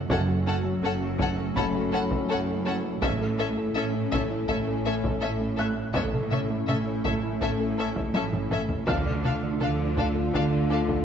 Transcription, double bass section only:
0.10 F#1
0.84 F#1
1.57 F#1
2.30 F#1
3.03 A1
3.76 A1
4.49 A1
5.22 A1
5.95 A1
6.69 A1
7.42 A1
8.15 A1
8.89 D2
9.62 D2
10.35 D2

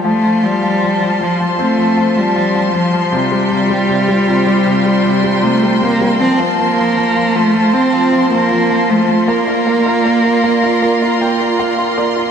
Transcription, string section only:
0.05 F4 C5 A5 C6
3.13 F4 G5
6.20 F4 A5
9.29 D5 A#5 C6

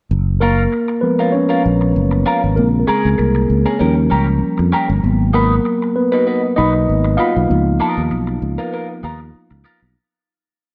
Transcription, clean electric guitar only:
0.41 C#4 F4 A#4
0.72 muted clean electric guitar stroke
0.88 muted clean electric guitar stroke
1.19 C#4 F4 A#4
1.34 muted clean electric guitar stroke
1.49 C#4 F4 A#4
1.64 muted clean electric guitar stroke
1.81 muted clean electric guitar stroke
2.11 muted clean electric guitar stroke
2.26 C#4 F4 A#4
2.43 muted clean electric guitar stroke
2.87 C#4 G#4 A#4
3.18 muted clean electric guitar stroke
3.35 muted clean electric guitar stroke
3.66 C#4 G#4 A#4
3.79 C#4 G4 A#4
3.95 muted clean electric guitar stroke
4.10 C#4 G4 A#4
4.27 muted clean electric guitar stroke
4.58 muted clean electric guitar stroke
4.72 C#4 G4 A#4
4.89 muted clean electric guitar stroke
5.34 D#4 F#4 B4
5.65 muted clean electric guitar stroke
5.82 muted clean electric guitar stroke
6.12 D#4 F#4 B4
6.26 D#4 F#4 B4
6.43 muted clean electric guitar stroke
6.56 D#4 F#4 B4
6.73 muted clean electric guitar stroke
7.04 muted clean electric guitar stroke
7.18 D#4 F#4 B4
7.35 muted clean electric guitar stroke
7.80 B3 F4 A#4
8.11 muted clean electric guitar stroke
8.27 muted clean electric guitar stroke
8.58 B3 F4 A#4
8.72 B3 F4 A#4
8.89 muted clean electric guitar stroke
9.03 B3 F4 A#4
9.20 muted clean electric guitar stroke
9.51 muted clean electric guitar stroke
9.64 B3 F4 A#4

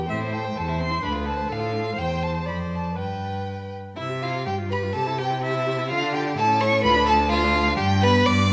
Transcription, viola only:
0.08 C5
0.56 C5
1.02 B4
1.49 A4
1.97 C5
2.46 D5
2.96 B4
3.97 E4
4.09 G4
4.23 E4
4.35 G4
4.47 G4
4.59 F4
4.71 G4
4.83 F4
4.95 G4
5.07 E4
5.19 G4
5.31 E4
5.43 G4
5.54 E4
5.66 G4
5.78 E4
5.90 F4
6.02 D4
6.14 F4
6.26 D4
6.36 E4
6.48 C#4
6.60 E4
6.72 C#4
6.84 F4
6.96 D4
7.08 F4
7.21 D4
7.32 F4
7.44 D4
7.56 F4
7.68 D4
8.03 B3
8.50 B3

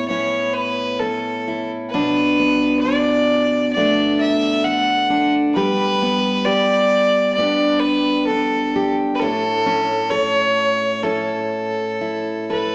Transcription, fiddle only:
0.08 C#5
0.53 B4
0.99 A4
1.90 B4
2.80 D5
3.72 D5
4.20 E5
4.64 F#5
5.55 B4
6.45 D5
7.34 D5
7.79 B4
8.27 A4
9.15 B4
9.20 A4
10.10 C#5
11.03 A4
12.51 B4

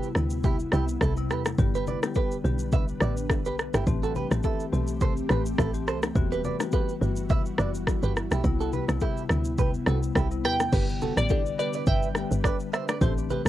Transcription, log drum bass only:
0.16 D2
0.73 C2
1.01 C2
1.30 E2
1.58 G1
2.44 B1
3.01 A1
3.46 B1
3.74 G1
3.87 A1
4.31 A1
4.73 B1
5.30 A1
5.59 A1
5.87 C2
6.16 E1
7.02 G1
7.59 F#1
8.03 G1
8.31 B1
8.44 C2
8.88 C2
9.30 D2
9.87 C2
10.16 C2
10.44 E2
10.73 G1
11.17 A1
11.87 G1
12.31 G1
13.01 A1

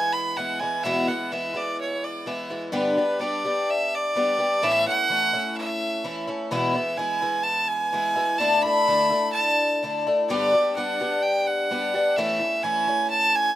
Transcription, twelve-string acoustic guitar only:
Already playing: E3 G#3 B3 E4
0.37 E3 G#3 B3 E4
0.61 E3 G#3 B3 E4
0.85 E2 B2 E3 G#3 B3 E4
1.08 E3 G#3 B3 E4
1.32 E3 G#3 B3 E4
1.54 E3 G#3 B3 E4
2.26 E3 G#3 B3 E4
2.50 E3 G#3 B3 E4
2.72 G2 D3 G3 B3 D4 G4
2.97 G3 B3 D4 G4
3.19 G3 B3 D4 G4
3.45 G3 B3 D4 G4
4.15 G3 B3 D4 G4
4.38 G3 B3 D4 G4
4.62 A2 E3 A3 C#4 E4
4.86 A3 C#4 E4
5.09 E3 A3 C#4 E4
5.33 A3 C#4 E4
6.04 E3 A3 C#4 E4
6.28 A3 C#4 E4
6.51 E2 B2 E3 G#3 B3 E4
6.74 G#3 B3 E4
6.98 E3 G#3 B3 E4
7.22 E3 G#3 B3 E4
7.93 E3 G#3 B3 E4
8.16 E3 G#3 B3 E4
8.40 D3 A3 D4 E4
8.64 A3 D4 E4
8.87 D3 A3 D4 E4
9.10 A3 D4 E4
9.83 D3 A3 D4 E4
10.07 A3 D4 E4
10.30 G2 D3 G3 B3 D4 G4
10.53 G3 B3 D4 G4
10.77 G3 B3 D4 G4
11.00 G3 B3 D4 G4
11.70 G3 B3 D4 G4
11.94 G3 B3 D4 G4
12.17 A2 E3 A3 C#4 E4
12.39 A3 C#4 E4
12.64 E3 A3 C#4 E4
12.88 A3 C#4 E4

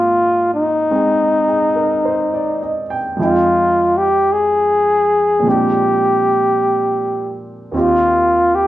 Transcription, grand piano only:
Already playing: G#2 D#3 A#3 C4 G4
0.91 G#3 C4 D#4 G#4
1.48 G#4
1.75 A#4
2.05 C5
2.34 D5
2.62 D#5
2.90 G5
3.17 F2 F3 G#3
3.22 D#4 G5
5.40 A#2 F3
5.45 G#3 C4
5.49 D4 G4
7.72 D#2 D#3 C4 F4
7.77 G4

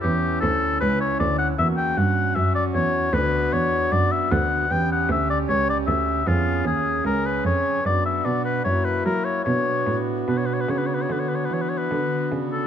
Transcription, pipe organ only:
0.00 E2 B3 C#4 E4
0.43 D2
0.82 C#2
1.21 D2
1.56 A#3 C#4 F#4
1.60 E2
1.98 G2
2.37 F#2
2.75 E2
3.09 B3 D4 F#4
3.13 D2
3.52 E2
3.92 F#2
4.32 D2
4.67 B3 C#4 G4
4.71 E2
5.10 D2
5.50 C#2
5.88 D2
6.23 B3 C#4 G#4
6.28 F2
6.65 D#2
7.06 C#2
7.46 F2
7.81 B3 D4 F#4
7.86 F#2
8.25 B2
8.62 A#3 E4 F#4
8.66 F#2
9.06 F#3
9.42 B3 D4 F#4
9.47 B2
9.88 A2
10.28 B2
10.69 C#3
11.10 D3
11.50 E3
11.92 D3
12.33 C#3

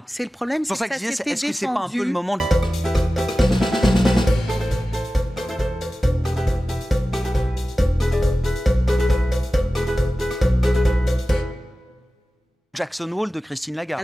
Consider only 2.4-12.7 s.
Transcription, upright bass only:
2.51 E2
3.39 B1
3.83 B1
4.27 A1
5.15 E2
6.03 E1
6.91 B1
7.79 E1
8.66 B1
9.54 E1
10.42 B1
11.29 E2

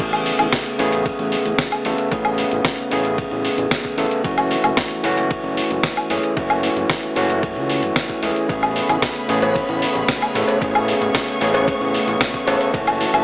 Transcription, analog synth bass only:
0.00 A1
0.39 A1
0.79 A1
1.19 A1
1.46 A1
1.85 A1
2.12 A1
2.52 A1
2.92 A1
3.32 A1
3.58 A1
3.98 A1
4.25 F#1
4.64 F#1
5.04 F#1
5.44 F#1
5.71 F#1
6.10 F#1
6.37 F#1
6.76 F#1
7.16 F#1
7.56 C#2
7.83 F#1
8.23 C#2
8.49 A1
8.89 A1
9.29 A1
9.69 A1
9.95 A1
10.35 A1
10.62 A1
11.01 A1
11.41 A1
11.81 A1
12.07 A1
12.47 A1
12.74 F#1
13.14 F#1

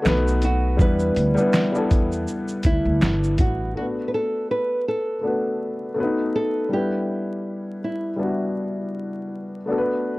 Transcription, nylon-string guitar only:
Already playing: F#4
0.44 F#4
0.81 B4
2.66 E4
3.40 F#4
3.77 F#4
4.08 B4
4.14 A4
4.51 B4
4.88 A4
6.36 A4
6.73 G4
7.84 E4

